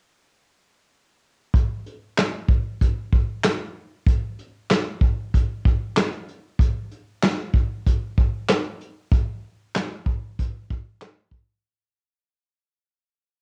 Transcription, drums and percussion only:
1.54 kick, closed hi-hat
1.86 closed hi-hat
2.18 snare, clap, closed hi-hat
2.48 kick
2.81 kick, closed hi-hat
3.13 kick
3.44 snare, clap, closed hi-hat
4.07 kick, closed hi-hat
4.39 closed hi-hat
4.71 snare, clap, closed hi-hat
5.01 kick
5.34 kick, closed hi-hat
5.65 kick
5.96 snare, clap, closed hi-hat
6.28 closed hi-hat
6.59 kick, closed hi-hat
6.91 closed hi-hat
7.23 snare, clap, closed hi-hat
7.54 kick
7.86 kick, closed hi-hat
8.18 kick
8.48 snare, clap, closed hi-hat
8.81 closed hi-hat
9.12 kick, closed hi-hat
9.76 snare, clap, closed hi-hat
10.06 kick
10.39 kick, closed hi-hat
10.70 kick
11.01 snare, clap, closed hi-hat
11.31 kick

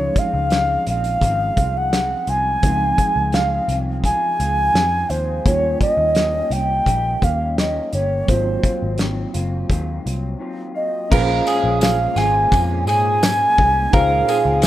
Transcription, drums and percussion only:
0.16 kick, closed hi-hat
0.50 snare, closed hi-hat
0.87 closed hi-hat
1.04 closed hi-hat
1.21 kick, closed hi-hat
1.57 kick, closed hi-hat
1.93 snare, closed hi-hat
2.27 closed hi-hat
2.63 kick, closed hi-hat
2.98 kick, closed hi-hat
3.32 snare, closed hi-hat
3.69 closed hi-hat
4.04 kick, closed hi-hat
4.40 closed hi-hat
4.75 snare, closed hi-hat
5.10 closed hi-hat
5.46 kick, closed hi-hat
5.81 kick, closed hi-hat
6.15 snare, closed hi-hat
6.51 closed hi-hat
6.86 kick, closed hi-hat
7.22 kick, closed hi-hat
7.58 snare, closed hi-hat
7.93 closed hi-hat
8.28 kick, closed hi-hat
8.63 kick, closed hi-hat
8.98 snare, closed hi-hat
9.34 closed hi-hat
9.70 kick, closed hi-hat
10.07 closed hi-hat
11.12 kick, crash
11.47 ride, tambourine
11.81 snare, ride, tambourine
12.16 snare, ride, tambourine
12.52 kick, ride, tambourine
12.87 ride, tambourine
13.23 snare, ride, tambourine
13.58 kick, ride
13.93 kick, ride, tambourine
14.28 ride, tambourine
14.62 snare, ride, tambourine

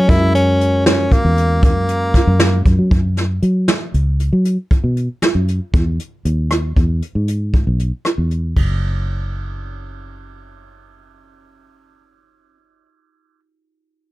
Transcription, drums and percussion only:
0.09 kick, closed hi-hat
0.35 closed hi-hat
0.61 closed hi-hat
0.86 snare, closed hi-hat
1.12 kick, closed hi-hat
1.37 closed hi-hat
1.63 kick, closed hi-hat
1.88 closed hi-hat
2.14 kick, snare, closed hi-hat
2.40 snare, closed hi-hat
2.65 kick, closed hi-hat
2.91 kick, closed hi-hat
3.17 snare, closed hi-hat
3.42 closed hi-hat
3.68 snare, closed hi-hat
3.94 closed hi-hat
4.20 closed hi-hat
4.45 closed hi-hat
4.71 kick, closed hi-hat
4.97 closed hi-hat
5.22 snare, closed hi-hat
5.48 closed hi-hat
5.73 kick, closed hi-hat
6.00 closed hi-hat
6.25 closed hi-hat
6.51 cross-stick, closed hi-hat
6.76 kick, closed hi-hat
7.02 closed hi-hat
7.28 closed hi-hat
7.54 kick, closed hi-hat
7.79 closed hi-hat
8.05 cross-stick, closed hi-hat
8.31 closed hi-hat
8.56 kick, ride

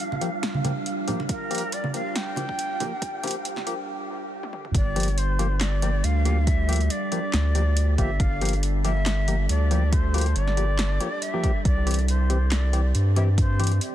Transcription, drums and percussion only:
0.12 muted conga
0.21 closed hi-hat
0.43 snare, closed hi-hat
0.54 high conga
0.65 closed hi-hat, high conga
0.86 closed hi-hat
1.08 closed hi-hat, low conga
1.20 muted conga
1.29 kick, closed hi-hat
1.51 closed hi-hat
1.55 closed hi-hat
1.58 closed hi-hat
1.72 closed hi-hat
1.84 high conga
1.94 closed hi-hat
2.16 snare, closed hi-hat
2.36 closed hi-hat, high conga
2.49 kick
2.59 closed hi-hat
2.80 closed hi-hat, muted conga, low conga
3.02 kick, closed hi-hat
3.23 closed hi-hat, muted conga
3.27 closed hi-hat
3.31 closed hi-hat
3.45 closed hi-hat
3.56 snare, muted conga
3.67 closed hi-hat
4.43 high tom
4.53 mid tom
4.65 mid tom
4.75 kick, closed hi-hat
4.96 closed hi-hat
5.00 closed hi-hat
5.03 closed hi-hat
5.08 closed hi-hat
5.18 closed hi-hat
5.39 closed hi-hat
5.61 snare, clap, closed hi-hat
5.82 closed hi-hat
6.04 closed hi-hat
6.25 closed hi-hat
6.47 kick, closed hi-hat
6.69 closed hi-hat
6.73 closed hi-hat
6.76 closed hi-hat
6.81 closed hi-hat
6.90 closed hi-hat
7.12 closed hi-hat
7.34 snare, clap, closed hi-hat
7.55 closed hi-hat
7.77 closed hi-hat
7.98 kick, closed hi-hat
8.20 kick, closed hi-hat
8.41 closed hi-hat
8.45 closed hi-hat
8.49 closed hi-hat
8.53 closed hi-hat
8.63 closed hi-hat
8.85 closed hi-hat
9.06 snare, clap, closed hi-hat
9.28 closed hi-hat
9.49 closed hi-hat
9.71 closed hi-hat
9.92 kick, closed hi-hat
10.14 closed hi-hat
10.18 closed hi-hat
10.21 closed hi-hat
10.36 closed hi-hat
10.48 snare
10.57 closed hi-hat
10.79 snare, clap, closed hi-hat
11.00 closed hi-hat
11.22 closed hi-hat
11.44 kick, closed hi-hat
11.65 kick, closed hi-hat
11.87 closed hi-hat
11.91 closed hi-hat
11.94 closed hi-hat
11.99 closed hi-hat
12.08 closed hi-hat
12.30 closed hi-hat
12.52 snare, clap, closed hi-hat
12.73 closed hi-hat
12.95 closed hi-hat
13.16 closed hi-hat
13.38 kick, closed hi-hat
13.60 closed hi-hat
13.64 closed hi-hat
13.67 closed hi-hat
13.71 closed hi-hat
13.81 closed hi-hat

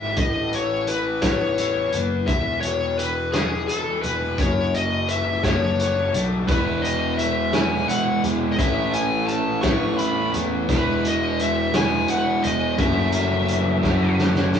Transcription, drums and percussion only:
0.16 kick, closed hi-hat
0.53 closed hi-hat
0.87 closed hi-hat
1.22 kick, snare, closed hi-hat
1.58 closed hi-hat
1.92 closed hi-hat
2.28 kick, closed hi-hat
2.62 closed hi-hat
2.99 closed hi-hat
3.33 snare, closed hi-hat
3.69 closed hi-hat
4.03 closed hi-hat
4.38 kick, closed hi-hat
4.74 closed hi-hat
5.08 closed hi-hat
5.43 kick, snare, closed hi-hat
5.79 closed hi-hat
6.14 closed hi-hat
6.48 kick, closed hi-hat
6.84 closed hi-hat
7.19 closed hi-hat
7.53 snare, closed hi-hat
7.89 closed hi-hat
8.24 closed hi-hat
8.59 kick, closed hi-hat
8.93 closed hi-hat
9.28 closed hi-hat
9.63 kick, snare, closed hi-hat
9.99 closed hi-hat
10.34 closed hi-hat
10.69 kick, closed hi-hat
11.05 closed hi-hat
11.39 closed hi-hat
11.74 snare, closed hi-hat
12.08 closed hi-hat
12.44 closed hi-hat
12.78 kick, closed hi-hat
13.12 closed hi-hat
13.48 closed hi-hat
13.83 kick, snare
14.19 snare
14.35 snare
14.53 snare

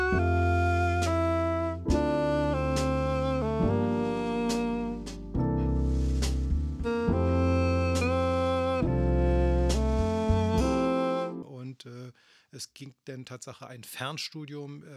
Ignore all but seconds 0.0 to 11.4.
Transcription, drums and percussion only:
0.15 brush sweep
1.02 snare, hi-hat pedal
1.90 brush sweep, snare
2.76 snare, hi-hat pedal
3.63 brush sweep
4.49 snare, hi-hat pedal
5.06 snare
5.35 brush sweep
6.22 snare, hi-hat pedal
7.08 brush sweep
7.95 snare, hi-hat pedal
8.82 brush sweep
9.69 snare, hi-hat pedal
10.57 kick, crash

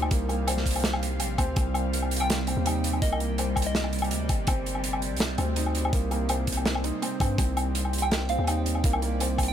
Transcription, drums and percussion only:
0.02 low woodblock
0.11 kick, closed hi-hat
0.29 closed hi-hat, low woodblock
0.47 closed hi-hat, low woodblock
0.57 snare
0.66 kick, closed hi-hat
0.71 closed hi-hat
0.76 closed hi-hat, low woodblock
0.80 snare, closed hi-hat
0.84 closed hi-hat
0.93 low woodblock
1.03 closed hi-hat
1.20 closed hi-hat, low woodblock
1.38 kick, closed hi-hat, low woodblock
1.56 kick, closed hi-hat, low woodblock
1.74 closed hi-hat, low woodblock
1.93 closed hi-hat
2.02 low woodblock
2.11 closed hi-hat
2.16 closed hi-hat
2.21 low woodblock
2.30 snare, closed hi-hat
2.47 closed hi-hat, low woodblock
2.66 closed hi-hat, low woodblock
2.84 closed hi-hat
2.93 low woodblock
3.02 kick, closed hi-hat
3.13 low woodblock
3.20 closed hi-hat
3.38 closed hi-hat, low woodblock
3.56 kick, closed hi-hat, low woodblock
3.62 closed hi-hat
3.75 snare, closed hi-hat
3.84 low woodblock
3.93 closed hi-hat
3.99 closed hi-hat, low woodblock
4.04 closed hi-hat
4.11 closed hi-hat
4.29 kick, closed hi-hat, low woodblock
4.47 kick, closed hi-hat, low woodblock
4.66 closed hi-hat
4.75 low woodblock
4.84 closed hi-hat
4.93 low woodblock
5.02 closed hi-hat
5.17 closed hi-hat, low woodblock
5.20 snare, closed hi-hat
5.38 closed hi-hat, low woodblock
5.56 closed hi-hat
5.66 low woodblock
5.75 closed hi-hat
5.85 low woodblock
5.93 kick, closed hi-hat
6.11 closed hi-hat, low woodblock
6.29 closed hi-hat, low woodblock
6.47 kick, closed hi-hat
6.52 closed hi-hat
6.57 low woodblock
6.65 snare, closed hi-hat
6.75 low woodblock
6.84 closed hi-hat
7.02 closed hi-hat, low woodblock
7.20 kick, closed hi-hat, low woodblock
7.38 kick, closed hi-hat, low woodblock
7.57 closed hi-hat, low woodblock
7.75 closed hi-hat
7.85 low woodblock
7.93 closed hi-hat
7.98 closed hi-hat
8.03 low woodblock
8.11 snare, closed hi-hat
8.29 closed hi-hat, low woodblock
8.35 low woodblock
8.39 low woodblock
8.44 closed hi-hat, low woodblock
8.48 low woodblock
8.66 closed hi-hat
8.75 low woodblock
8.84 kick, closed hi-hat
8.93 low woodblock
9.02 closed hi-hat
9.20 closed hi-hat, low woodblock
9.38 kick, closed hi-hat, low woodblock
9.43 closed hi-hat

